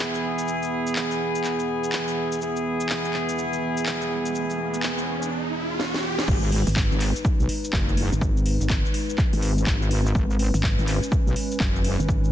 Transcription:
Already playing: analog synth pad E3 B3 G#4, horn section B3 E4 G#4
0.00 shaker
0.14 shaker
0.39 shaker
0.48 shaker
0.63 shaker
0.87 shaker
0.96 clap, shaker
1.11 shaker
1.35 shaker
1.44 clap, shaker
1.60 shaker
1.84 shaker
1.92 clap, shaker
2.08 shaker
2.32 shaker
2.41 horn section B3 E4 G#4, riser, shaker
2.56 shaker
2.81 shaker
2.89 clap, shaker
3.05 shaker
3.13 clap
3.29 shaker
3.38 shaker
3.53 shaker
3.77 shaker
3.86 clap, shaker
4.01 shaker
4.26 shaker
4.35 shaker
4.50 shaker
4.74 shaker
4.83 clap, shaker
4.98 shaker
5.22 shaker
5.80 snare
5.94 snare
6.19 snare
6.28 wobble bass G#1, analog synth pad G#3 D#4 B4, kick, crash, shaker
6.44 shaker
6.52 open hi-hat
6.67 wobble bass G#1, open hi-hat, shaker
6.76 kick, clap, shaker
6.91 wobble bass G#1, shaker
7.01 clap, open hi-hat
7.16 shaker
7.25 kick, shaker
7.40 wobble bass B1, shaker
7.49 open hi-hat
7.64 shaker
7.73 wobble bass F#1, kick, clap, shaker
7.89 shaker
7.97 open hi-hat
8.12 wobble bass G#1, shaker
8.21 kick, shaker
8.37 shaker
8.46 open hi-hat
8.60 wobble bass G#1, shaker
8.70 kick, clap, shaker
8.85 shaker
8.94 open hi-hat
9.10 shaker
9.18 kick, clap, shaker
9.33 wobble bass G#1, open hi-hat, shaker
9.42 open hi-hat
9.58 shaker
9.67 wobble bass G#1, kick, clap, shaker
9.82 shaker
9.91 open hi-hat
10.06 shaker
10.15 wobble bass G#1, analog synth pad C#4, kick, shaker
10.31 shaker
10.39 open hi-hat
10.54 wobble bass G#1, open hi-hat, shaker
10.63 kick, clap, shaker
10.78 wobble bass G#1, shaker
10.88 clap, open hi-hat
11.03 shaker
11.12 kick, shaker
11.27 wobble bass B1, shaker
11.36 open hi-hat
11.52 shaker
11.60 wobble bass F#1, kick, clap, shaker
11.76 shaker
11.84 open hi-hat
11.99 wobble bass G#1, shaker
12.09 kick, shaker
12.24 shaker

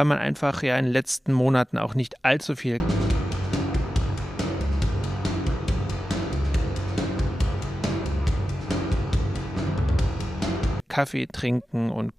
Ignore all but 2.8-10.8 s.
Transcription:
2.89 picked electric bass G#1, snare
3.00 snare
3.10 picked electric bass F#1, kick, ride
3.31 picked electric bass F#1, ride
3.43 snare
3.52 picked electric bass F#1, snare, ride
3.74 picked electric bass F#1, kick, ride
3.96 picked electric bass F#1, kick, ride
4.17 picked electric bass F#1, ride
4.38 picked electric bass F#1, snare, ride
4.59 picked electric bass C#2, ride
4.71 snare
4.82 picked electric bass F#1, kick, ride
5.02 picked electric bass F#1, ride
5.25 picked electric bass F#1, snare, ride
5.46 picked electric bass F#1, kick, ride
5.68 picked electric bass F#1, kick, ride
5.89 picked electric bass F#1, ride
6.10 picked electric bass F#1, snare, ride
6.32 picked electric bass C#2, ride
6.44 snare
6.54 picked electric bass F#1, kick, ride
6.76 picked electric bass F#1, ride
6.87 snare
6.97 picked electric bass F#1, snare, ride
7.19 picked electric bass F#1, kick, ride
7.40 picked electric bass F#1, kick, ride
7.62 picked electric bass F#1, ride
7.84 picked electric bass F#1, snare, ride
8.05 picked electric bass C#2, ride
8.27 picked electric bass F#1, kick, ride
8.48 picked electric bass F#1, ride
8.60 snare
8.69 picked electric bass F#1, snare, ride
8.91 picked electric bass F#1, kick, ride
9.13 picked electric bass F#1, kick, ride
9.34 picked electric bass F#1, ride
9.55 picked electric bass F#1, snare
9.67 high tom
9.77 picked electric bass C#2, mid tom
9.89 floor tom
9.99 picked electric bass F#1, kick, ride, splash
10.19 picked electric bass F#1, ride
10.41 picked electric bass F#1, snare, ride
10.63 picked electric bass F#1, kick, ride

